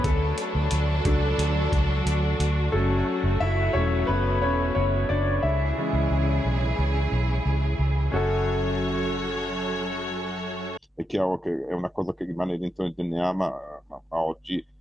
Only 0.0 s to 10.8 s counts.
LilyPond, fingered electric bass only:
\new Staff \with { instrumentName = "Fingered electric bass" } { \clef bass \time 4/4 \key fis \minor \tempo 4 = 89 d,8 r16 d,16 d,8 cis,8 d,8 cis,8 d,8 d,8 | fis,,8 r16 fis,,16 fis,,8 e,,8 fis,,8 e,,8 fis,,8 fis,,8 | cis,8 r16 cis,16 cis,8 b,,8 cis,8 b,,8 cis,8 cis,8 | fis,,1 | }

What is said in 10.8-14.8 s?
è chiaro che è una cosa che rimane dentro il DNA, ma, ma, ma oggi